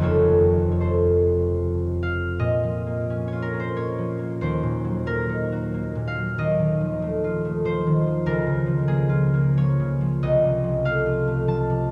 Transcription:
0.00 2.44 F1 medium
0.00 2.42 F2 medium
0.00 2.62 F3 medium
0.00 2.43 A3 soft
0.00 3.31 F4 medium
0.00 0.70 C#5 medium
0.05 0.80 A4 medium
0.71 0.86 C#5 medium
0.80 2.44 A4 medium
0.80 2.44 C5 medium
2.03 4.44 F5 medium
2.39 4.44 A#2 medium
2.39 3.84 D#5 medium
2.64 3.97 F3 soft
2.86 3.75 A#3 soft
3.10 3.53 C#4 medium
3.28 3.56 C#5 medium
3.32 4.45 F4 medium
3.42 3.71 A#4 medium
3.54 4.44 C#4 soft
3.60 3.88 C5 medium
3.76 4.18 A#3 soft
3.76 4.44 C#5 medium
3.98 4.45 F3 soft
4.19 5.05 A#3 soft
4.41 6.37 D#2 medium
4.41 5.54 C5 medium
4.63 5.94 A#2 soft
4.84 6.16 F#3 soft
5.06 5.73 A#3 soft
5.06 6.40 A#4 medium
5.29 8.28 D#4 medium
5.52 6.41 F#4 soft
5.74 6.41 A#3 soft
5.95 6.40 A#2 soft
6.07 6.60 F5 medium
6.17 6.40 F#3 soft
6.38 8.29 D#2 medium
6.38 8.29 D#5 medium
6.59 7.85 D#3 soft
6.81 7.64 F3 soft
7.02 7.44 A3 medium
7.24 9.08 F4 medium
7.45 8.29 A3 medium
7.65 8.05 F3 medium
7.65 8.29 C5 medium
7.87 8.29 D#3 soft
8.07 8.65 F3 soft
8.26 10.26 C#2 medium
8.26 10.26 A#4 medium
8.47 9.78 C#3 soft
8.66 9.56 F3 medium
8.87 9.32 A#3 medium
8.87 10.25 G#4 medium
9.09 11.05 F4 medium
9.34 10.24 A#3 medium
9.57 10.00 F3 medium
9.57 10.25 C#5 medium
9.80 10.25 C#3 medium
10.01 10.62 F3 soft
10.23 11.92 C2 medium
10.23 11.92 D#5 loud
10.44 11.68 C3 soft
10.64 11.47 F3 soft
10.85 11.26 A3 medium
10.85 11.92 F5 loud
11.06 11.92 F4 medium
11.27 11.92 A3 soft
11.47 11.91 F3 medium
11.47 11.92 A5 medium
11.70 11.92 C3 soft

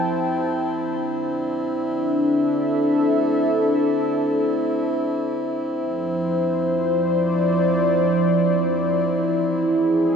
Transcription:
0.00 2.39 F3 medium
0.00 10.15 C4 medium
0.00 10.15 E4 medium
0.00 2.15 C5 medium
0.00 2.39 G5 medium
0.00 2.39 A5 medium
0.73 6.54 D4 medium
1.19 6.54 E5 medium
1.96 6.25 A4 medium
5.62 9.03 C5 medium
5.75 9.02 F3 medium
6.72 9.02 D5 medium
9.04 10.15 E4 medium
9.56 10.15 G#4 medium
9.70 10.15 E5 medium
9.89 10.15 D#5 medium

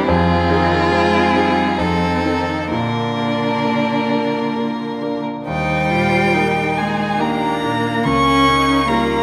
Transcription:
0.00 0.11 C4 medium
0.00 0.11 E4 medium
0.00 0.11 G4 medium
0.00 0.11 A#4 medium
0.07 0.49 F2 medium
0.07 0.51 F3 medium
0.07 0.89 C4 medium
0.07 1.80 F4 medium
0.07 1.80 G#4 medium
0.50 0.93 D#3 medium
0.50 0.88 C4 medium
0.50 0.88 D#4 medium
0.50 0.88 G#4 medium
0.91 1.35 G#3 medium
0.91 1.77 C4 medium
0.91 1.31 C4 medium
0.91 1.31 D#4 medium
0.91 1.31 G#4 medium
1.33 1.80 G3 medium
1.33 1.75 C4 soft
1.33 1.75 D#4 medium
1.33 1.75 G#4 soft
1.78 2.23 F2 medium
1.78 2.25 F3 medium
1.78 2.70 C4 medium
1.78 2.73 D#4 medium
1.78 2.69 A4 medium
2.24 2.69 D#3 medium
2.24 2.68 C4 soft
2.24 2.68 D#4 soft
2.24 2.68 A4 medium
2.69 3.17 A#2 medium
2.69 5.21 D3 medium
2.69 5.23 A#3 medium
2.69 5.26 D4 medium
2.69 5.22 A#4 medium
3.18 3.60 A#3 soft
3.18 3.60 D4 soft
3.18 3.61 A#4 soft
3.65 4.07 A#3 soft
3.65 4.07 D4 soft
3.65 4.07 A#4 medium
4.11 4.52 A#3 soft
4.11 4.52 D4 soft
4.11 4.53 A#4 soft
4.56 4.98 A#3 soft
4.56 4.98 D4 soft
4.56 4.98 A#4 soft
5.02 5.43 A#3 soft
5.02 5.43 D4 soft
5.02 5.44 A#4 medium
5.46 8.01 D#2 medium
5.46 6.79 G3 medium
5.46 5.92 D#4 medium
5.46 6.35 C5 medium
5.46 6.79 G5 medium
5.90 6.60 A#2 soft
5.90 6.35 F4 medium
6.33 6.73 A#3 soft
6.33 7.21 D#4 medium
6.33 6.73 D#4 soft
6.33 6.75 A#4 medium
6.33 6.74 A#4 soft
6.76 7.20 G#3 medium
6.76 7.18 A#3 soft
6.76 7.21 G#4 medium
6.76 7.21 G#5 medium
7.19 7.58 A#3 soft
7.19 8.07 A#3 medium
7.19 8.05 D4 medium
7.19 7.58 D#4 soft
7.19 7.62 G4 medium
7.19 7.58 A#4 soft
7.19 8.06 A#5 medium
7.62 8.05 A#2 soft
7.62 8.86 A#4 medium
8.04 9.22 C#2 medium
8.04 8.88 C#4 loud
8.04 8.50 C#4 medium
8.04 8.89 C#6 medium
8.48 9.14 C#3 soft
8.48 8.89 D#4 medium
8.87 9.22 G3 soft
8.87 9.22 A#3 loud
8.87 9.22 D#4 soft
8.87 9.22 F4 medium
8.87 9.22 A#4 medium
8.87 9.22 A#5 medium

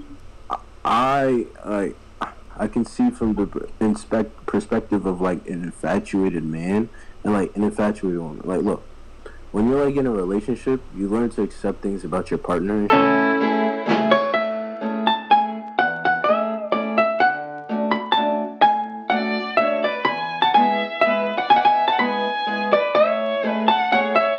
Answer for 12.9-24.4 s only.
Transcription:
12.90 13.83 C#4 medium
12.90 13.82 E4 medium
12.90 13.80 A4 loud
12.90 kick loud
12.94 13.29 A2 medium
12.94 ride soft
13.40 13.65 A3 medium
13.40 13.65 C#4 medium
13.40 13.66 E4 medium
13.40 13.66 G#4 medium
13.40 ride soft
13.86 14.11 A3 medium
13.86 14.12 C#4 medium
13.86 14.12 E4 medium
13.86 14.12 G#4 medium
13.86 snare medium
13.86 ride medium
14.11 14.33 C#5 medium
14.11 ride soft
14.34 14.71 A2 soft
14.34 15.07 E5 medium
14.81 15.08 A3 medium
14.81 15.08 C#4 soft
14.81 15.08 E4 soft
14.81 15.08 G#4 medium
15.07 15.31 A5 medium
15.30 15.56 A3 soft
15.30 15.57 C#4 soft
15.30 15.56 E4 soft
15.30 15.57 G#4 soft
15.30 15.78 G#5 medium
15.79 16.16 E2 soft
15.79 16.04 F#5 medium
16.05 16.29 F#5 medium
16.24 16.53 A3 medium
16.24 16.72 E5 medium
16.28 16.53 C#4 soft
16.28 16.53 E4 soft
16.28 16.54 G#4 medium
16.72 16.99 A3 soft
16.72 16.99 C#4 soft
16.72 17.00 E4 soft
16.72 17.00 G#4 soft
16.72 16.97 D5 medium
16.98 17.22 E5 medium
17.20 17.58 D3 soft
17.20 17.91 F#5 medium
17.69 17.94 A3 medium
17.69 17.95 C#4 soft
17.69 17.95 D4 soft
17.69 17.95 F#4 medium
17.91 18.12 B5 medium
18.12 18.62 A5 medium
18.16 18.41 A3 medium
18.16 18.41 C#4 soft
18.16 18.41 D4 soft
18.16 18.42 F#4 medium
18.62 18.99 A2 soft
18.62 19.12 G#5 medium
19.10 19.36 A3 medium
19.10 19.36 C#4 soft
19.10 19.36 D4 medium
19.10 19.37 F#4 medium
19.10 19.57 D5 medium
19.10 19.57 F#5 medium
19.57 19.85 A3 soft
19.57 19.85 C#4 soft
19.57 19.85 D4 soft
19.57 19.85 F#4 soft
19.57 19.83 C#5 medium
19.57 19.85 E5 medium
19.84 20.07 B4 medium
19.84 20.08 D5 medium
20.05 20.44 E2 soft
20.05 20.42 G#5 medium
20.05 20.42 B5 medium
20.42 20.55 F#5 medium
20.42 20.54 A5 medium
20.54 20.81 G#3 medium
20.54 20.81 B3 soft
20.54 20.82 E4 soft
20.54 20.81 G#4 medium
20.54 21.02 E5 medium
20.54 21.00 G#5 medium
21.01 21.29 G#3 medium
21.01 21.29 B3 soft
21.01 21.29 E4 soft
21.01 21.30 G#4 medium
21.01 21.37 E5 medium
21.05 21.39 B4 medium
21.38 21.52 D5 medium
21.38 21.51 F#5 medium
21.50 21.88 B2 soft
21.50 21.59 E5 medium
21.50 21.59 G#5 medium
21.56 21.67 D5 medium
21.56 21.65 F#5 medium
21.65 21.88 E5 medium
21.65 21.87 G#5 medium
21.88 22.01 F#5 medium
21.88 21.99 A5 medium
21.98 22.24 G#3 medium
21.98 22.24 B3 medium
21.98 22.24 E4 soft
21.98 22.24 G#4 medium
21.98 22.74 B5 medium
22.05 22.71 G#5 medium
22.46 22.72 G#3 medium
22.46 22.73 B3 soft
22.46 22.72 E4 soft
22.46 22.73 G#4 medium
22.73 22.95 B4 medium
22.73 22.96 D5 medium
22.95 23.31 A2 medium
22.95 23.48 C#5 medium
22.95 23.50 E5 medium
23.43 23.68 A3 medium
23.43 23.68 C#4 medium
23.43 23.68 E4 medium
23.43 23.68 G#4 medium
23.48 23.65 B4 medium
23.48 23.69 D5 medium
23.68 23.89 F#5 medium
23.68 23.91 A5 medium
23.91 24.15 A3 medium
23.91 24.15 C#4 soft
23.91 24.15 E4 medium
23.91 24.15 G#4 medium
23.91 24.14 C#5 medium
23.91 24.15 F#5 medium
24.16 24.38 C#5 medium
24.16 24.38 E5 medium

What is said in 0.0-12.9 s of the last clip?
I like I can see from the inspect perspective of like an infatuated man and like an infatuated woman. Like, look, when you're like in a relationship, you learn to accept things about your partner and